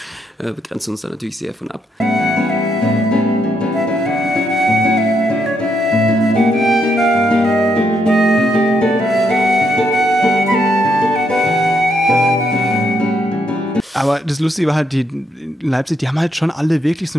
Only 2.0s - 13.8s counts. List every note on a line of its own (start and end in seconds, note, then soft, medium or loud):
2.00 2.16 A2 medium
2.00 2.29 G3 medium
2.00 2.29 B3 medium
2.00 2.30 C#4 medium
2.00 2.51 F#5 loud
2.19 2.78 E3 medium
2.36 2.77 G3 medium
2.36 2.77 B3 medium
2.36 2.77 C#4 medium
2.50 3.47 E5 loud
2.81 3.40 A2 medium
2.81 3.00 G3 soft
2.81 3.00 B3 medium
2.81 3.00 C#4 medium
3.11 3.53 G3 medium
3.11 3.53 B3 medium
3.11 3.53 C#4 medium
3.44 4.02 E3 medium
3.60 3.86 G3 medium
3.60 3.86 B3 medium
3.60 3.86 C#4 medium
3.73 3.88 E5 medium
3.87 4.30 F#3 medium
3.87 4.30 C#4 medium
3.87 4.30 E4 medium
3.87 4.08 E5 medium
4.06 4.64 D3 medium
4.06 4.49 F#5 loud
4.35 4.77 F#3 medium
4.35 4.77 C#4 medium
4.35 4.77 E4 medium
4.50 4.99 F#5 loud
4.67 5.26 A2 medium
4.84 5.25 F#3 medium
4.84 5.25 C#4 medium
4.84 5.25 E4 medium
4.98 5.48 E5 medium
5.29 5.88 D3 medium
5.29 5.47 F#3 medium
5.29 5.47 C#4 medium
5.29 5.48 E4 medium
5.46 5.59 C#5 medium
5.59 6.01 F#3 medium
5.59 6.01 C#4 medium
5.59 6.01 E4 medium
5.59 6.17 E5 loud
5.92 6.50 A2 medium
6.08 6.33 F#3 medium
6.08 6.33 C#4 medium
6.08 6.33 E4 medium
6.21 6.34 E5 loud
6.35 6.77 A#3 medium
6.35 6.77 D#4 medium
6.35 6.78 G4 medium
6.35 6.50 F#5 medium
6.52 7.11 C3 medium
6.52 6.96 G5 loud
6.82 7.24 A#3 medium
6.82 7.25 D#4 medium
6.82 7.25 G4 medium
6.97 7.46 F5 loud
7.14 7.73 G2 medium
7.30 7.72 A#3 medium
7.30 7.72 D#4 medium
7.30 7.72 G4 medium
7.45 7.80 D#5 medium
7.75 8.35 F3 medium
7.75 7.94 A3 medium
7.75 7.94 D#4 medium
7.75 7.94 G4 medium
8.05 8.35 A3 medium
8.05 8.35 D#4 medium
8.05 8.36 G4 medium
8.05 8.84 D#5 loud
8.37 8.96 C3 medium
8.54 8.80 A3 medium
8.54 8.80 D#4 medium
8.54 8.80 G4 medium
8.81 9.24 B3 medium
8.81 9.24 F#4 medium
8.81 9.24 A4 medium
8.81 9.01 D5 medium
8.99 9.58 G3 medium
8.99 9.32 E5 loud
9.29 9.71 B3 medium
9.29 9.71 F#4 medium
9.29 9.71 A4 medium
9.29 9.92 F#5 loud
9.61 10.20 D3 medium
9.77 10.18 B3 medium
9.77 10.19 F#4 medium
9.77 10.19 A4 medium
9.92 10.43 F#5 loud
10.22 10.82 G3 medium
10.22 10.41 B3 medium
10.22 10.41 F#4 medium
10.22 10.42 A4 medium
10.47 10.94 B3 medium
10.47 10.56 B5 medium
10.52 10.95 F#4 medium
10.52 10.95 A4 medium
10.52 11.17 A5 loud
10.84 11.44 D3 medium
11.01 11.27 B3 medium
11.01 11.27 F#4 medium
11.01 11.27 A4 medium
11.16 11.30 F#5 loud
11.29 11.72 D4 medium
11.29 11.72 G4 medium
11.29 11.72 B4 medium
11.29 11.93 F#5 loud
11.46 12.05 E3 medium
11.91 12.38 G5 loud
12.08 12.67 B2 medium
12.08 12.38 D4 medium
12.08 12.38 G4 medium
12.08 12.38 B4 medium
12.39 13.28 F#5 loud
12.52 12.95 G3 medium
12.52 12.95 C#4 medium
12.52 12.95 F#4 medium
12.70 13.29 A2 medium
13.00 13.42 G3 medium
13.00 13.42 C#4 medium
13.00 13.42 F#4 medium
13.31 13.80 E3 medium
13.48 13.74 G3 medium
13.48 13.74 C#4 medium
13.48 13.74 F#4 medium
13.75 13.80 A3 medium
13.75 13.80 C#4 medium
13.75 13.80 F#4 medium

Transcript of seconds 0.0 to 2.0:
äh, begrenzt uns da natürlich sehr von ab.